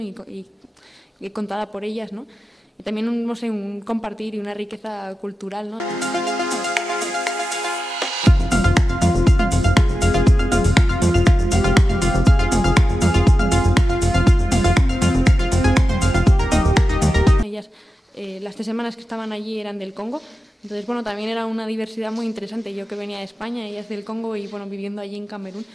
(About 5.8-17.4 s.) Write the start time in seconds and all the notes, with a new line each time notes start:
Already playing: F2 C3 G#3 C4 F4 G#4 C5 C6, riser
5.89 F1, shaker
6.02 F1 F5, open hi-hat, shaker
6.14 F1 F4, shaker
6.27 G#4 F5, shaker
6.39 F1 F4, shaker
6.51 F1, mid tom, open hi-hat, shaker
6.64 F1 F5, open hi-hat, shaker
6.77 G#4 F5, finger snap, shaker
6.89 F1 F4, shaker
7.01 F2, mid tom, open hi-hat, shaker
7.14 F1 F5, shaker
7.27 G#4 F5, finger snap, reverse cymbal, shaker
7.39 F1 F4, shaker
7.51 F1 G#4 F5, open hi-hat, shaker
7.64 F1 F4, shaker
8.02 snare
8.26 G#3 C4 F4 F5, kick, shaker
8.39 F1, shaker
8.51 F1 F5 F6, mid tom, open hi-hat, shaker
8.64 F1 F4 F5, shaker
8.76 finger snap, kick, shaker
8.88 F1 F5 F6, shaker
9.02 F2 F4 F5, mid tom, open hi-hat, shaker
9.15 F1, shaker
9.27 F5 F6, kick, shaker
9.39 F1 F4 F5, mid tom, shaker
9.51 F1, open hi-hat, shaker
9.64 F1 F5 F6, shaker
9.77 F4 G#4 F5, finger snap, kick, shaker
9.89 F1, shaker
10.02 F1 F5 F6, open hi-hat, shaker
10.14 F1 F4 F5, shaker
10.27 kick, shaker
10.39 F1 F5 F6, shaker
10.52 F1 F4 F5, mid tom, open hi-hat, shaker
10.64 F1, open hi-hat, shaker
10.77 F4 F5 F6, finger snap, kick, shaker
10.89 F1 F4 F5, shaker
11.02 F2, mid tom, open hi-hat, shaker
11.14 F1 F5 F6, shaker
11.26 F4 F5, finger snap, kick, shaker
11.39 F1, shaker
11.51 F1 G4 F5 F6, open hi-hat, shaker
11.64 F1 F4 F5, shaker
11.77 finger snap, kick, shaker
11.89 F1 F5 F6, mid tom, shaker
12.02 F1 F4 F5, open hi-hat, shaker
12.14 F1, shaker
12.26 G#4 F5 F6, kick, shaker
12.39 F1 F4 F5, shaker
12.52 F1, mid tom, open hi-hat, shaker
12.64 F1 F5 F6, shaker
12.76 F4 F5, finger snap, kick, shaker
12.89 F1, shaker
13.01 F2 F5 F6, mid tom, open hi-hat, shaker
13.14 F1 F4 F5, shaker
13.27 kick, shaker
13.39 F1 F5 F6, mid tom, shaker
13.52 F1 F4 F5, open hi-hat, shaker
13.64 F1, shaker
13.77 F4 F5 F6, finger snap, kick, shaker
13.89 F1 F4 F5, shaker
14.02 F1, open hi-hat, shaker
14.14 F1 F5 F6, shaker
14.27 F4 F5, kick, shaker
14.39 F1, shaker
14.52 F1 F5 F6, mid tom, open hi-hat, shaker
14.64 F1 F4 F5, open hi-hat, shaker
14.77 C4, finger snap, kick, shaker
14.89 F1 F5 F6, shaker
15.02 F2 F4 F5, mid tom, open hi-hat, shaker
15.14 F1, shaker
15.26 F5 F6, finger snap, kick, shaker
15.39 F1 F4 F5, shaker
15.52 F1 C4, open hi-hat, shaker
15.64 F1 G#4 G#5, shaker
15.76 C6, finger snap, kick, shaker
15.89 F1 C5 C6, mid tom, shaker
16.01 F1 F5 F6, open hi-hat, shaker
16.14 F1 F4 F5, shaker
16.27 D#3 D#4 G4 A#4, kick, shaker
16.35 A#4 F5, shaker
16.39 D#1 A#4 A#5
16.52 D#1 D#4 D#5, mid tom, open hi-hat, shaker
16.65 D#1, shaker
16.76 A#4 A#5, finger snap, kick, shaker
16.89 D#1 D#4 D#5, shaker
17.02 D#2, mid tom, open hi-hat, shaker
17.14 D#1 A#4 A#5, shaker
17.27 D#4 D#5, kick, shaker
17.38 D#1, mid tom, shaker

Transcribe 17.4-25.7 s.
Ellas, eh, las tres semanas que estaban allí eran del Congo, entonces, bueno, también era una diversidad muy interesante. Yo que venía de España, ellas del Congo y, bueno, viviendo allí en Camerún.